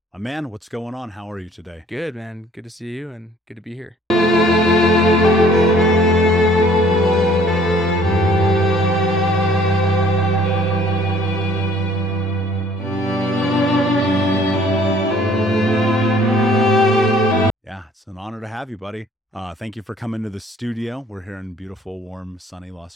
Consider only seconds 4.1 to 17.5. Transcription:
Already playing: cello F2, viola A3, violin F4 A4
5.25 violin G4
5.51 violin B4
5.78 violin A4
6.61 violin B4
6.90 viola G3
7.47 viola F3, violin A4
8.05 cello G2, viola E3, violin G4 C5
10.44 violin B4
12.81 cello B2, viola G3, violin D4 D5
13.41 viola F3
13.98 cello G2, viola G3, violin E5
14.53 violin E4 D5
15.10 cello A2, viola A3, violin F4 C5
15.67 viola C4
16.21 viola B3, violin G4 C5
16.78 viola A3
17.30 cello G2, viola B3, violin E4 E5

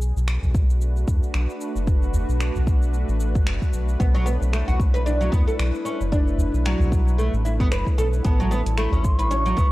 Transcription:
Already playing: analog synth bass B1, synth drone A3 D4 F#4 B4
0.02 shaker
0.16 analog synth bass B1, shaker
0.28 finger snap, shaker
0.43 analog synth bass B1, udu, shaker
0.55 kick, shaker
0.70 shaker
0.81 shaker
0.97 shaker
1.08 analog synth bass E2, kick, shaker
1.23 shaker
1.34 analog synth bass B1, finger snap, shaker
1.50 shaker
1.61 shaker
1.75 analog synth bass F#1, shaker
1.87 kick, shaker
2.03 shaker
2.14 udu, shaker
2.29 analog synth bass B1, shaker
2.40 finger snap, shaker
2.55 analog synth bass B1, udu, shaker
2.67 kick, shaker
2.82 shaker
2.94 shaker
3.08 analog synth bass A1, shaker
3.20 shaker
3.35 kick, shaker
3.47 analog synth bass F#1, finger snap, shaker
3.62 kick, shaker
3.73 analog synth bass B1, shaker
3.89 shaker
4.00 analog synth bass B1, oud B3, synth drone E4, kick, shaker
4.15 oud F#3, shaker
4.26 oud B3, shaker
4.41 analog synth bass B1, shaker
4.53 oud A3, finger snap, shaker
4.68 analog synth bass B1, oud F#4, udu, shaker
4.80 kick, shaker
4.94 oud B4, shaker
5.06 oud D4, shaker
5.21 oud F#3, shaker
5.32 analog synth bass E2, oud B3, kick, shaker
5.47 oud A4, shaker
5.59 analog synth bass B1, finger snap, shaker
5.75 shaker
5.85 oud C#4, shaker
6.00 analog synth bass F#1, shaker
6.12 oud D4, kick, shaker
6.28 shaker
6.38 udu, shaker
6.54 analog synth bass B1, shaker
6.65 oud F#3, finger snap, shaker
6.79 analog synth bass B1, udu, shaker
6.92 kick, shaker
7.08 shaker
7.18 oud A3, shaker
7.33 analog synth bass A1, shaker
7.45 oud E4, shaker
7.60 oud B3, kick, shaker
7.71 analog synth bass F#1, oud B4, finger snap, shaker
7.87 kick, shaker
7.98 analog synth bass B1, oud A4, shaker
8.13 shaker
8.25 analog synth bass A1, synth drone A3 F#4 C#5, oud B3, bansuri A5, kick, closed hi-hat, shaker
8.40 oud F#3, shaker
8.51 oud B3, shaker
8.66 analog synth bass A1, closed hi-hat, shaker
8.78 oud A3, bansuri B5, finger snap, closed hi-hat, shaker
8.92 analog synth bass A1, oud C#4, udu, shaker
9.04 bansuri C6, kick, shaker
9.19 oud B4, bansuri C#6, closed hi-hat, shaker
9.31 oud C#4, closed hi-hat, shaker
9.46 oud F#3, shaker
9.57 analog synth bass C#2, oud B3, kick, shaker

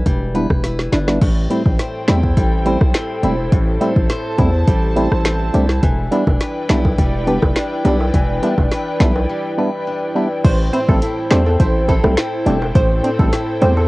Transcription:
Already playing: steel-string acoustic guitar E3 D4 E4 B4
0.06 808-style bass E1, steel-string acoustic guitar G3, kick, closed hi-hat
0.34 synth stab G3 B3 D4 E4, steel-string acoustic guitar B4, closed hi-hat
0.50 808-style bass E1, kick, cross-stick
0.64 steel-string acoustic guitar E4, snare, closed hi-hat
0.79 snare
0.92 808-style bass G1, synth stab D4 E4, steel-string acoustic guitar D4, snare, closed hi-hat
1.07 synth stab G3 B3 D4 E4, snare
1.21 808-style bass A1, steel-string acoustic guitar A2, analog synth pad E4 A4 C5 G5, kick, closed hi-hat, crash
1.50 synth stab G3 A3 C4 E4, steel-string acoustic guitar C4, closed hi-hat
1.66 808-style bass A1, kick
1.79 steel-string acoustic guitar C5, snare, closed hi-hat
2.08 808-style bass E2, synth stab G3 A3 C4 E4, steel-string acoustic guitar E4, finger snap, snare, closed hi-hat
2.23 kick
2.37 808-style bass A1, steel-string acoustic guitar G3, kick, closed hi-hat
2.65 synth stab G3 A3 C4 E4, steel-string acoustic guitar C5, closed hi-hat
2.81 808-style bass B1, kick, cross-stick
2.94 steel-string acoustic guitar C4, finger snap, snare, closed hi-hat
3.23 808-style bass E1, synth stab G3 A3 C4 E4, steel-string acoustic guitar E4, closed hi-hat
3.52 808-style bass A1, steel-string acoustic guitar A2, analog synth pad A5, kick, closed hi-hat
3.81 synth stab G3 A3 C4 E4, steel-string acoustic guitar C4, closed hi-hat
3.96 808-style bass A1, kick
4.10 steel-string acoustic guitar C5, snare, closed hi-hat
4.38 808-style bass E2, synth stab G3 A3 C4 E4, steel-string acoustic guitar E4, kick, closed hi-hat
4.68 808-style bass A1, steel-string acoustic guitar G3, kick, closed hi-hat
4.96 synth stab G3 A3 C4 E4, steel-string acoustic guitar C5, closed hi-hat
5.12 808-style bass A1, cross-stick
5.25 steel-string acoustic guitar C4, finger snap, snare, closed hi-hat
5.54 808-style bass C2, synth stab G3 A3 C4 D4, steel-string acoustic guitar E4, closed hi-hat
5.69 snare
5.83 808-style bass E1, steel-string acoustic guitar E3, analog synth pad E4 B4 D5 G5, kick, closed hi-hat
6.11 synth stab G3 B3 D4 E4, steel-string acoustic guitar D4, closed hi-hat, high bongo
6.27 808-style bass E1, kick, high bongo
6.40 steel-string acoustic guitar B4, snare, closed hi-hat
6.69 808-style bass B1, synth stab G3 B3 D4 E4, steel-string acoustic guitar E4, finger snap, snare, closed hi-hat
6.85 kick, high bongo
6.98 808-style bass E1, steel-string acoustic guitar G3, kick, closed hi-hat
7.27 synth stab G3 B3 D4 G4, steel-string acoustic guitar B4, closed hi-hat
7.42 808-style bass F1, kick, cross-stick, high bongo
7.56 steel-string acoustic guitar D4, finger snap, snare, closed hi-hat
7.84 808-style bass B1, synth stab G3 B3 D4 G4, steel-string acoustic guitar E4, closed hi-hat, low bongo
8.00 high bongo
8.14 808-style bass E1, steel-string acoustic guitar E3, kick, closed hi-hat
8.42 synth stab G3 B3 D4 E4, steel-string acoustic guitar D4, closed hi-hat, high bongo
8.58 808-style bass E1, kick, high bongo
8.71 steel-string acoustic guitar B4, snare, closed hi-hat
9.00 808-style bass B1, synth stab G3 B3 D4 E4, steel-string acoustic guitar E4, finger snap, kick, snare, closed hi-hat, low bongo
9.16 high bongo
9.29 steel-string acoustic guitar G3
9.57 synth stab G3 B3 D4 E4, steel-string acoustic guitar B4
9.87 steel-string acoustic guitar D4
10.15 synth stab G3 B3 D4 E4, steel-string acoustic guitar E4
10.44 808-style bass A1, steel-string acoustic guitar A2, analog synth pad E4 A4 C5 G5, synth pluck C5, kick, closed hi-hat, crash
10.73 synth stab C4 E4, steel-string acoustic guitar C4, synth pluck C5, closed hi-hat
10.88 808-style bass A1, synth stab G3 A3 C4 E4, synth pluck A4, kick, high bongo
11.02 steel-string acoustic guitar E4, closed hi-hat
11.31 808-style bass E2, synth stab G3 A3 C4 D4, steel-string acoustic guitar C4, synth pluck C5, finger snap, snare, closed hi-hat, low bongo
11.46 synth pluck A4, high bongo
11.60 808-style bass A1, steel-string acoustic guitar E4, synth pluck C5, kick, closed hi-hat
11.88 synth stab C4 E4, steel-string acoustic guitar C4, synth pluck A4, kick, closed hi-hat, high bongo
12.03 808-style bass B1, synth stab G3 A3 C4 E4, cross-stick, high bongo
12.17 steel-string acoustic guitar E4, finger snap, snare, closed hi-hat
12.46 808-style bass E1, synth stab G3 A3 C4 D4, steel-string acoustic guitar C4, closed hi-hat, low bongo
12.62 high bongo
12.75 808-style bass A1, steel-string acoustic guitar A2, synth pluck C5, kick, closed hi-hat
13.04 synth stab C4 D4, steel-string acoustic guitar C4, synth pluck C5, closed hi-hat
13.19 808-style bass A1, synth stab G3 A3 C4 E4, synth pluck A4, kick, high bongo
13.33 steel-string acoustic guitar E4, snare, closed hi-hat
13.62 808-style bass E2, synth stab G3 A3 C4 G4, steel-string acoustic guitar C4, synth pluck C5, closed hi-hat, low bongo
13.77 synth pluck A4, high bongo

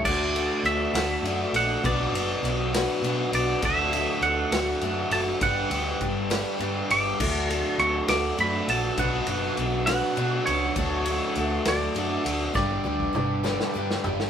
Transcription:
0.04 picked electric bass D2, steel-string acoustic guitar D3 A3 D4 F#4 A4, tonewheel organ A4 D5 F#5 D6, clean electric guitar D5, kick, crash
0.35 overdriven electric guitar A3, steel-string acoustic guitar D4 F#4 A4, ride
0.64 picked electric bass D2, steel-string acoustic guitar A3 D4 F#4 A4, clean electric guitar E5, ride
0.94 picked electric bass D2, steel-string acoustic guitar D3 A3 D4 F#4 A4, snare, ride
1.23 picked electric bass F#2, overdriven electric guitar D3, steel-string acoustic guitar A3 D4, ride
1.27 steel-string acoustic guitar F#4 A4
1.53 picked electric bass A#1, steel-string acoustic guitar F#4 A4, clean electric guitar F#5, ride
1.57 overdriven electric guitar A3, steel-string acoustic guitar D4
1.83 picked electric bass B1, steel-string acoustic guitar B2 F#3 B3 D4 F#4 B4, tonewheel organ B4 F#5, clean electric guitar D5, kick, ride
2.12 picked electric bass F#1, steel-string acoustic guitar D4 F#4 B4, ride
2.17 steel-string acoustic guitar B3
2.43 picked electric bass B1, steel-string acoustic guitar B3 D4 F#4 B4, ride
2.74 steel-string acoustic guitar B2 F#3 B3 D4 F#4 B4, snare, ride
3.02 picked electric bass B2, overdriven electric guitar F#3, steel-string acoustic guitar B3 D4, ride
3.06 steel-string acoustic guitar F#4 B4
3.32 picked electric bass B1, steel-string acoustic guitar D4 F#4 B4, clean electric guitar D5, ride
3.37 steel-string acoustic guitar B3
3.62 picked electric bass D2, steel-string acoustic guitar D3 A3 D4 F#4 A4, overdriven electric guitar F#3, tonewheel organ A4, clean electric guitar E5, kick, ride
3.93 overdriven electric guitar A3, steel-string acoustic guitar D4 F#4 A4, ride
4.22 picked electric bass D2, steel-string acoustic guitar A3 D4 F#4 A4, clean electric guitar F#5, ride
4.51 picked electric bass D2, steel-string acoustic guitar D3 A3 D4 F#4 A4, overdriven electric guitar F#3, snare, ride
4.81 picked electric bass F#2, overdriven electric guitar F#3, steel-string acoustic guitar A3 D4 F#4 A4, ride
5.11 picked electric bass F#1, overdriven electric guitar A3, steel-string acoustic guitar D4 F#4 A4, clean electric guitar A5, ride
5.41 picked electric bass G1, steel-string acoustic guitar G2 D3 G3 D4 G4 B4, overdriven electric guitar B3, tonewheel organ G4 B4, clean electric guitar F#5, kick, ride
5.70 picked electric bass D2, steel-string acoustic guitar G3 D4 G4 B4, overdriven electric guitar B3, ride
6.01 picked electric bass G1, steel-string acoustic guitar G3 D4 G4 B4, kick, ride
6.30 steel-string acoustic guitar G2 D3 G3 D4 G4 B4, overdriven electric guitar B3, snare, ride
6.59 picked electric bass G2, steel-string acoustic guitar G3 D4 G4 B4, overdriven electric guitar B3, ride
6.90 picked electric bass G1, steel-string acoustic guitar G3 G4 B4, overdriven electric guitar B3 D4, clean electric guitar D6, ride
7.20 picked electric bass D2, steel-string acoustic guitar D3 A3 D4 F#4 A4, overdriven electric guitar F#3, tonewheel organ A4 D5 F#5, kick, crash
7.48 steel-string acoustic guitar D4 F#4 A4, clean electric guitar C#6, ride
7.53 overdriven electric guitar A3
7.78 picked electric bass D2, steel-string acoustic guitar A3 D4 F#4, clean electric guitar C#6, ride
7.82 steel-string acoustic guitar A4
8.08 picked electric bass D2, steel-string acoustic guitar D3 A3 D4 F#4 A4, overdriven electric guitar F#3, clean electric guitar D6, snare, ride
8.37 picked electric bass F#2, overdriven electric guitar F#3, steel-string acoustic guitar A3 D4 F#4 A4, clean electric guitar B5, ride
8.68 picked electric bass A#1, overdriven electric guitar A3, steel-string acoustic guitar D4 F#4 A4, clean electric guitar A5, ride
8.97 picked electric bass B1, steel-string acoustic guitar B2 F#3 B3 D4 F#4 B4, tonewheel organ D4 B4, clean electric guitar F#5, kick, ride
9.27 picked electric bass F#1, steel-string acoustic guitar B3 D4 F#4 B4, ride
9.57 picked electric bass B1, steel-string acoustic guitar B3 D4 F#4 B4, ride
9.86 steel-string acoustic guitar B2 F#3 B3 D4 F#4 B4, clean electric guitar F#5, snare, ride
10.16 picked electric bass B2, overdriven electric guitar F#3, steel-string acoustic guitar B3 D4 F#4 B4, ride
10.46 picked electric bass C#2, steel-string acoustic guitar B3 D4 F#4 B4, clean electric guitar C#5, ride
10.76 picked electric bass D2, steel-string acoustic guitar D3 A3 D4 F#4 A4, overdriven electric guitar F#3, tonewheel organ A4, kick, ride
11.06 overdriven electric guitar A3, steel-string acoustic guitar D4 F#4 A4, ride
11.35 picked electric bass D2, steel-string acoustic guitar A3 D4 F#4 A4, ride
11.65 picked electric bass D2, steel-string acoustic guitar D3 A3 D4 F#4 A4, overdriven electric guitar F#3, clean electric guitar D5, snare, ride
11.95 picked electric bass F#2, overdriven electric guitar F#3, steel-string acoustic guitar A3 D4 F#4 A4, ride
12.24 picked electric bass D2, overdriven electric guitar A3, steel-string acoustic guitar D4 F#4 A4, ride
12.54 picked electric bass G1, steel-string acoustic guitar G2 D3 G3 D4 G4 B4, overdriven electric guitar B3, tonewheel organ B4 G5 D6, clean electric guitar D5, kick, snare
12.71 high tom
12.84 picked electric bass D2, steel-string acoustic guitar G3 D4 G4 B4, overdriven electric guitar B3
13.00 kick
13.13 picked electric bass G1, steel-string acoustic guitar G3 D4 G4 B4, mid tom
13.44 steel-string acoustic guitar G2 D3 G3 D4 G4 B4, overdriven electric guitar B3, snare
13.60 snare
13.74 picked electric bass G2, steel-string acoustic guitar G3 D4 G4 B4, overdriven electric guitar B3
13.91 snare
14.04 picked electric bass G1, steel-string acoustic guitar G3 D4 G4 B4, overdriven electric guitar B3, floor tom
14.20 snare

